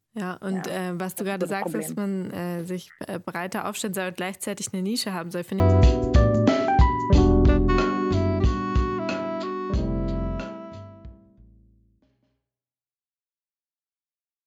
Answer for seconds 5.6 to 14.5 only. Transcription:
5.60 5.80 F#2 medium
5.60 6.43 B3 medium
5.60 7.08 B3 medium
5.60 7.10 D4 medium
5.60 6.45 E4 loud
5.60 7.11 F#4 medium
5.60 7.10 G4 medium
5.69 shaker soft
5.82 kick medium
5.82 closed hi-hat medium
5.82 shaker medium
6.02 muted upright bass stroke soft
6.02 shaker soft
6.14 6.45 A2 medium
6.14 6.46 D5 medium
6.14 kick medium
6.14 closed hi-hat medium
6.14 low conga medium
6.14 shaker soft
6.14 shaker medium
6.34 high conga medium
6.34 shaker soft
6.47 6.67 E5 medium
6.47 snare loud
6.47 closed hi-hat medium
6.47 shaker medium
6.67 6.80 G5 medium
6.67 shaker soft
6.79 7.11 B5 medium
6.79 kick medium
6.79 low conga medium
6.79 shaker medium
6.79 shaker soft
7.00 shaker soft
7.10 7.74 E1 medium
7.10 9.68 G3 medium
7.10 9.69 B3 medium
7.10 kick loud
7.10 closed hi-hat medium
7.15 9.71 D4 medium
7.15 9.72 F#4 medium
7.45 7.57 D4 medium
7.45 kick medium
7.45 shaker soft
7.69 8.15 F#4 loud
7.78 cross-stick medium
7.78 closed hi-hat medium
8.11 8.40 F#1 medium
8.11 8.39 E4 medium
8.11 closed hi-hat soft
8.11 shaker soft
8.40 8.48 G4 medium
8.40 kick medium
8.40 closed hi-hat medium
8.46 9.01 F#4 loud
8.75 kick medium
8.75 closed hi-hat medium
8.75 shaker soft
8.99 9.45 E4 medium
9.09 cross-stick loud
9.09 closed hi-hat medium
9.40 9.75 F#4 medium
9.40 cross-stick soft
9.40 shaker soft
9.70 10.35 F1 loud
9.70 12.29 G3 medium
9.70 12.30 A3 medium
9.70 kick loud
9.70 closed hi-hat medium
9.75 12.31 C4 medium
9.75 11.67 E4 medium
9.75 12.33 E4 medium
10.08 shaker soft
10.39 cross-stick loud
10.39 closed hi-hat medium
10.72 11.01 G1 medium
10.72 closed hi-hat soft
10.72 shaker soft
11.05 kick medium
11.25 muted upright bass stroke soft
11.37 11.98 A1 medium
12.02 12.32 B1 medium
12.02 snare medium
12.23 snare medium

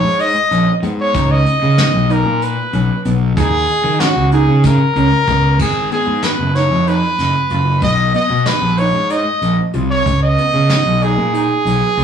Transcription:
0.00 0.32 G#2 medium
0.00 0.32 D#4 medium
0.00 0.22 C#5 medium
0.20 0.72 D#5 medium
0.20 closed hi-hat medium
0.51 0.65 A#1 medium
0.51 0.73 C#4 medium
0.51 closed hi-hat medium
0.83 1.11 G#2 medium
0.83 1.05 B3 medium
0.83 closed hi-hat medium
1.00 1.33 C#5 medium
1.14 1.43 C#2 medium
1.14 1.59 D#4 medium
1.14 kick loud
1.14 closed hi-hat medium
1.32 2.14 D#5 medium
1.46 closed hi-hat soft
1.62 1.76 C#3 medium
1.78 2.00 B3 medium
1.78 snare medium
1.78 closed hi-hat medium
1.93 2.22 B1 medium
2.10 2.54 D#4 medium
2.10 2.45 A#4 medium
2.10 closed hi-hat medium
2.25 2.54 A#2 medium
2.42 3.06 B4 medium
2.42 closed hi-hat medium
2.73 2.87 B1 medium
2.73 2.95 C#4 medium
2.73 closed hi-hat medium
3.05 3.34 B1 medium
3.05 3.27 B3 medium
3.05 closed hi-hat medium
3.37 3.65 D#2 medium
3.37 3.81 D#4 medium
3.37 4.01 G#4 medium
3.37 kick loud
3.37 closed hi-hat medium
3.69 closed hi-hat medium
3.84 3.98 D#3 medium
4.00 4.23 C#4 medium
4.00 4.32 F#4 medium
4.00 snare medium
4.00 closed hi-hat medium
4.16 4.45 C#2 medium
4.32 4.77 D#4 medium
4.32 4.62 G#4 medium
4.32 closed hi-hat medium
4.48 4.76 C#3 medium
4.63 5.57 A#4 medium
4.63 kick medium
4.63 snare soft
4.63 closed hi-hat medium
4.95 5.10 C#2 medium
4.95 5.18 C#4 medium
4.95 closed hi-hat medium
5.27 5.56 C#2 medium
5.27 5.50 B3 medium
5.27 kick medium
5.27 closed hi-hat medium
5.59 5.90 G#4 medium
5.59 kick medium
5.59 crash medium
5.91 6.14 B3 medium
5.91 6.26 G#4 medium
5.91 closed hi-hat soft
6.07 6.21 G#2 medium
6.22 6.46 B3 medium
6.22 6.57 B4 medium
6.22 snare medium
6.22 closed hi-hat medium
6.39 6.67 F#1 medium
6.55 6.77 D#4 medium
6.55 6.90 C#5 medium
6.55 snare soft
6.55 closed hi-hat soft
6.70 6.99 F2 medium
6.87 7.31 D#4 medium
6.87 7.82 B4 medium
6.87 closed hi-hat medium
7.18 7.33 F#1 medium
7.18 snare soft
7.18 closed hi-hat medium
7.50 7.79 F#1 medium
7.50 7.73 F4 medium
7.50 closed hi-hat medium
7.82 8.11 B1 medium
7.82 8.12 D#5 medium
7.82 kick medium
7.82 closed hi-hat medium
8.14 8.37 B3 medium
8.14 8.48 D#5 medium
8.14 closed hi-hat medium
8.30 8.44 B2 medium
8.46 8.69 B3 medium
8.46 8.80 B4 medium
8.46 snare medium
8.46 closed hi-hat medium
8.61 8.91 A#1 medium
8.78 9.01 D#4 medium
8.78 9.13 C#5 medium
8.78 closed hi-hat medium
8.93 9.22 G#2 medium
9.10 9.55 D#4 medium
9.10 9.63 D#5 medium
9.10 closed hi-hat medium
9.41 9.56 A#1 medium
9.41 closed hi-hat medium
9.74 10.03 C2 medium
9.74 9.96 F4 medium
9.74 closed hi-hat medium
9.91 10.20 C#5 medium
10.06 10.35 C#2 medium
10.06 kick medium
10.06 closed hi-hat medium
10.23 11.04 D#5 medium
10.38 10.60 B3 medium
10.38 closed hi-hat soft
10.54 10.68 C#3 medium
10.70 10.92 B3 medium
10.70 snare medium
10.70 closed hi-hat medium
10.85 11.14 B1 medium
11.02 11.24 D#4 medium
11.02 12.04 G#4 medium
11.02 closed hi-hat soft
11.18 11.46 A#2 medium
11.33 11.78 D#4 medium
11.33 closed hi-hat medium
11.65 11.80 B1 medium
11.65 closed hi-hat medium
11.97 12.04 C#2 medium
11.97 12.04 F4 medium
11.97 closed hi-hat medium

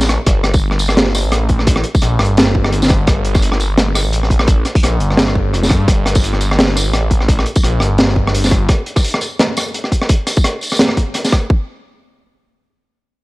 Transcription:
0.00 0.18 A1 medium
0.00 snare soft
0.00 tambourine soft
0.09 cross-stick medium
0.09 closed hi-hat medium
0.26 1.26 G1 loud
0.26 kick loud
0.26 cross-stick medium
0.26 closed hi-hat loud
0.44 cross-stick medium
0.44 closed hi-hat medium
0.54 kick loud
0.54 tambourine soft
0.71 cross-stick medium
0.79 closed hi-hat soft
0.79 tambourine soft
0.89 cross-stick medium
0.97 snare loud
0.97 closed hi-hat medium
1.15 cross-stick medium
1.15 tambourine medium
1.24 1.84 A1 medium
1.32 cross-stick medium
1.32 closed hi-hat medium
1.49 kick medium
1.49 closed hi-hat medium
1.59 cross-stick medium
1.67 kick loud
1.67 closed hi-hat loud
1.76 cross-stick medium
1.84 closed hi-hat medium
1.95 kick loud
1.95 tambourine soft
2.02 2.19 A#1 loud
2.02 cross-stick medium
2.02 closed hi-hat medium
2.19 3.07 G1 medium
2.19 cross-stick medium
2.19 closed hi-hat soft
2.22 closed hi-hat soft
2.25 closed hi-hat soft
2.37 snare loud
2.37 closed hi-hat medium
2.47 cross-stick medium
2.55 kick medium
2.64 cross-stick medium
2.72 closed hi-hat medium
2.82 snare soft
2.82 tambourine soft
2.84 snare soft
2.88 kick loud
2.88 cross-stick soft
2.88 snare soft
2.88 closed hi-hat medium
3.07 4.06 G1 loud
3.07 kick loud
3.07 cross-stick medium
3.07 closed hi-hat medium
3.25 closed hi-hat medium
3.35 kick loud
3.35 cross-stick medium
3.35 tambourine soft
3.42 closed hi-hat medium
3.52 cross-stick medium
3.60 closed hi-hat medium
3.60 tambourine soft
3.78 cross-stick medium
3.78 snare loud
3.78 closed hi-hat medium
3.95 cross-stick medium
3.95 tambourine medium
4.05 4.64 A1 medium
4.13 closed hi-hat medium
4.23 cross-stick medium
4.30 kick medium
4.30 closed hi-hat medium
4.39 cross-stick medium
4.47 kick loud
4.47 closed hi-hat medium
4.65 cross-stick soft
4.65 closed hi-hat medium
4.75 kick loud
4.75 tambourine soft
4.83 4.99 A#1 loud
4.83 cross-stick medium
4.83 closed hi-hat medium
5.00 5.55 G1 medium
5.00 closed hi-hat soft
5.10 cross-stick medium
5.17 snare loud
5.17 closed hi-hat medium
5.28 cross-stick medium
5.35 kick medium
5.53 5.72 F1 loud
5.53 cross-stick soft
5.53 closed hi-hat medium
5.63 snare soft
5.63 tambourine soft
5.70 5.87 G2 medium
5.70 kick loud
5.70 cross-stick medium
5.70 closed hi-hat medium
5.88 6.87 G1 loud
5.88 kick loud
5.88 cross-stick soft
5.88 closed hi-hat medium
6.06 cross-stick medium
6.06 closed hi-hat medium
6.15 kick loud
6.15 tambourine soft
6.24 closed hi-hat medium
6.33 cross-stick soft
6.41 closed hi-hat soft
6.41 tambourine soft
6.51 cross-stick medium
6.59 snare loud
6.59 closed hi-hat medium
6.76 cross-stick medium
6.76 tambourine medium
6.86 7.45 A1 medium
6.93 cross-stick medium
6.93 closed hi-hat medium
7.11 kick medium
7.11 closed hi-hat medium
7.21 cross-stick soft
7.29 kick loud
7.29 closed hi-hat medium
7.39 cross-stick medium
7.46 closed hi-hat medium
7.56 kick loud
7.56 tambourine soft
7.63 7.80 A#1 loud
7.63 cross-stick soft
7.63 closed hi-hat medium
7.80 8.68 G1 medium
7.80 cross-stick medium
7.80 closed hi-hat soft
7.98 snare loud
7.98 closed hi-hat medium
8.09 cross-stick medium
8.16 kick medium
8.27 cross-stick medium
8.35 closed hi-hat medium
8.38 closed hi-hat medium
8.40 snare soft
8.40 closed hi-hat soft
8.40 tambourine soft
8.45 closed hi-hat soft
8.46 closed hi-hat soft
8.50 closed hi-hat soft
8.51 kick loud
8.51 cross-stick medium
8.51 closed hi-hat medium
8.69 kick loud
8.69 cross-stick medium
8.69 closed hi-hat medium
8.86 closed hi-hat medium
8.96 kick loud
8.96 cross-stick medium
8.96 tambourine soft
9.04 closed hi-hat medium
9.08 closed hi-hat medium
9.10 cross-stick medium
9.10 closed hi-hat soft
9.21 closed hi-hat medium
9.21 tambourine soft
9.39 cross-stick medium
9.39 snare loud
9.39 closed hi-hat medium
9.57 cross-stick medium
9.57 tambourine medium
9.74 closed hi-hat medium
9.84 cross-stick medium
9.92 kick medium
9.92 closed hi-hat medium
10.02 cross-stick medium
10.09 kick loud
10.09 closed hi-hat medium
10.27 cross-stick medium
10.27 closed hi-hat medium
10.27 tambourine soft
10.36 kick loud
10.36 tambourine soft
10.44 cross-stick medium
10.44 closed hi-hat medium
10.61 closed hi-hat medium
10.61 tambourine soft
10.64 tambourine soft
10.67 tambourine soft
10.70 cross-stick medium
10.70 tambourine soft
10.72 tambourine soft
10.74 tambourine soft
10.77 snare loud
10.77 closed hi-hat medium
10.77 tambourine soft
10.89 cross-stick medium
10.97 kick medium
10.97 closed hi-hat soft
11.14 cross-stick medium
11.14 closed hi-hat medium
11.25 snare soft
11.25 tambourine soft
11.32 kick loud
11.32 cross-stick medium
11.32 closed hi-hat soft
11.50 kick loud

